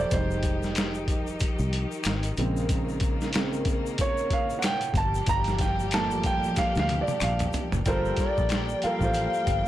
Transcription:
Already playing: F3 G4 A4 A#4 C5
0.00 D5
0.11 F1 D#3 G3 G#3 D#4 C5, kick, closed hi-hat, shaker
0.31 shaker
0.43 kick, closed hi-hat, shaker
0.63 snare, shaker
0.75 finger snap, snare, closed hi-hat, shaker
0.94 shaker
1.08 kick, closed hi-hat, shaker
1.27 shaker
1.40 muted fingered electric bass stroke, kick, closed hi-hat, shaker
1.59 C2, shaker
1.73 closed hi-hat
1.92 shaker
2.04 G#1, finger snap, snare, closed hi-hat, shaker
2.23 closed hi-hat, shaker
2.37 A#1 A#2 C#3 G#3 A#3 C4, closed hi-hat, shaker
2.56 shaker
2.69 kick, closed hi-hat, shaker
2.89 shaker
3.00 kick, closed hi-hat, shaker
3.21 snare, shaker
3.33 C#3 G#3 C4, finger snap, snare, closed hi-hat, shaker
3.53 shaker
3.65 kick, closed hi-hat, shaker
3.86 shaker
3.98 C#5, kick, closed hi-hat, shaker
4.18 shaker
4.30 F5, kick, closed hi-hat
4.50 shaker
4.59 F#5, finger snap, closed hi-hat, shaker
4.64 G5, snare
4.81 closed hi-hat, shaker
4.94 G1 F3 G3 G4 A5, kick, closed hi-hat, shaker
5.15 shaker
5.26 G1 A#5, kick, closed hi-hat, shaker
5.44 snare, closed hi-hat, shaker
5.58 G5, kick, snare, closed hi-hat, shaker
5.80 shaker
5.91 F3 A3 A#3 A5, finger snap, snare, closed hi-hat, shaker
6.11 shaker
6.24 G5, kick, closed hi-hat, shaker
6.43 shaker
6.56 F5, muted fingered electric bass stroke, kick, snare, closed hi-hat, shaker
6.75 D2, snare, shaker
6.80 F5
6.89 closed hi-hat, high tom
7.01 D5
7.08 high tom, shaker
7.20 A#1 F5, finger snap, closed hi-hat, mid tom, shaker
7.39 closed hi-hat, mid tom, shaker
7.53 closed hi-hat, floor tom, shaker
7.72 F#1, floor tom, shaker
7.86 G1 F3 G3 A#3 F4 A4 A#4 C5 G5, kick, closed hi-hat, shaker
8.05 shaker
8.17 D5, kick, snare, closed hi-hat, shaker
8.37 A#1, kick, shaker
8.49 finger snap, snare, closed hi-hat, shaker
8.69 shaker
8.82 G3 F4 A4 F5, muted fingered electric bass stroke, closed hi-hat, shaker
8.86 A#4
9.01 A1 G3 F4 A4 C5, kick, shaker
9.14 closed hi-hat, shaker
9.34 shaker
9.47 G1, kick, closed hi-hat, shaker

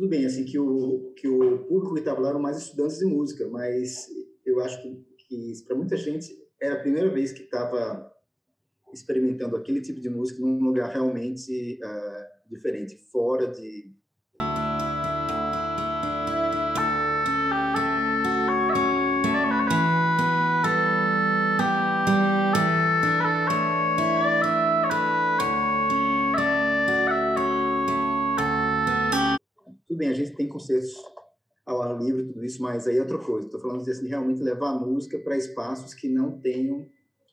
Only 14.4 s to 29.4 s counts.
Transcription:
Already playing: D2 A3 D4 E4 F#4
14.56 D4
14.79 E4
15.04 D4
15.29 D2
15.53 D4
15.78 A3
16.03 D4
16.27 E4
16.52 D4
16.75 D2 A4
17.26 C#4
17.51 G4
17.75 A3 A4
18.24 F#4
18.48 C#5
18.70 C#5 E5
18.75 C#4
19.24 A3
19.34 D5
19.44 C#5
19.51 B4
19.60 C#5
19.67 E3 B4
20.19 B3
20.64 G3 A4
21.59 B3 G4
22.07 G3
22.53 E3 A4
23.03 D4
23.20 B4
23.24 A4
23.47 A3 C#5
23.98 E4
24.17 D5
24.42 D4 E5
24.84 C#5
24.90 A3 B4
25.39 D2 C#5
25.90 C#4
26.34 A3 D5 E5
26.88 F#4
27.07 E5 F#5
27.36 C#4 C#5
27.88 A3
28.38 D2 A4
28.87 B3
29.12 C#4 G4

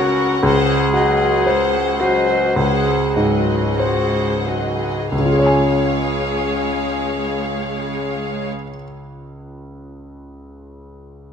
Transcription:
Already playing: C#3 C#4 F#4 A#4 C#5 F#5
0.42 C#2 G#3 G#4 C5 F#5
0.93 F#3 F#4 G#4 D#5
1.46 G#3 G#4 C5 F#5
2.00 F#3 F#4 G#4 C5 D#5
2.56 C#2 G#3 G#4 C5 F#5
3.16 G#2 F#3 F#4 G#4 D#5
3.78 G#3 F#4 G#4 C5 F#5
4.45 F#3 F#4 G#4 D#5
5.12 C#2 G#3 C#4 G#4 C#5 F5
5.19 C#3
5.26 F4
5.33 G#4
5.39 C#5
5.46 G#5

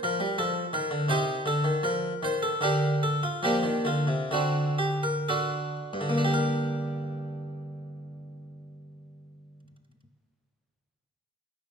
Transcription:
0.03 F3 A#4
0.20 G3
0.38 F3 A4
0.73 D#3 A#4
0.91 D3
1.08 C3 D#4 G4 C5
1.46 D3 A4
1.64 D#3
1.83 F3 A#4
2.23 D#3 C5
2.43 A4
2.61 D3 D4 G4 A#4
3.03 A4
3.23 F4
3.43 F3 A#3 D4 G4
3.63 D#3
3.85 D3 F4
4.07 C3
4.31 D3 C4 D4 F#4
4.79 G4
5.03 A#4
5.29 D4 F#4 A4
5.93 G2
6.01 D3
6.09 A#3
6.18 D4
6.25 G4
6.34 A#4

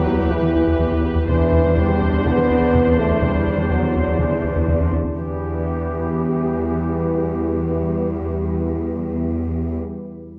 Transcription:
Already playing: E2 E3 F#3 B3 E4 G4 B4
0.07 E2 E4
0.19 E2 G3
0.30 E2 E3
0.43 E3 B3
0.55 E2 E4
0.68 E2
0.79 E2 E3
0.92 E2 E4
1.04 E2 E4
1.15 E2 E4
1.28 E2 C3 D3 E3 D4 C5 D5
1.40 E2
1.52 E2
1.65 E3 G3
1.77 E2 C3 G3
1.90 E3
2.01 E2 C4
2.13 E2 E3
2.25 E2 C3 B3
2.37 E3 G3
2.50 E2 C4
2.62 E2
2.74 E2 C3
2.86 E2 C4
2.98 E2 A3 C4
3.10 E2 C4
3.21 E2 C3 G3
3.35 E2
3.47 E2
3.58 E3 G3
3.70 E2 C3 F#3
3.83 E3
3.95 E2 C4
4.07 E2 E3
4.19 E2 C3 E3
4.31 E3 G3
4.44 E2 C4
4.56 E2
4.67 E2 C3
4.80 E2 C4
4.92 E2 C4
5.04 E2 C4
5.14 E2 E3 G3 B3 E4 G4 B4

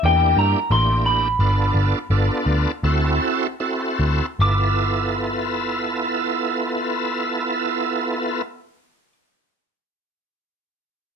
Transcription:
0.03 E2 A#3 D4 E4 G4 G5
0.37 G2 A#5
0.70 A1 A#3 D4 E4 G4 C6
1.06 B5
1.39 G1 B3 D4 F4 A4
1.74 G1
2.10 G1 B3 D4 F4 A4
2.46 D2
2.83 D2 C4 E4 F#4 A4
3.60 C4 E4 F#4 A4
3.99 D2
4.39 G1 B3 E4 F4 A4 D6

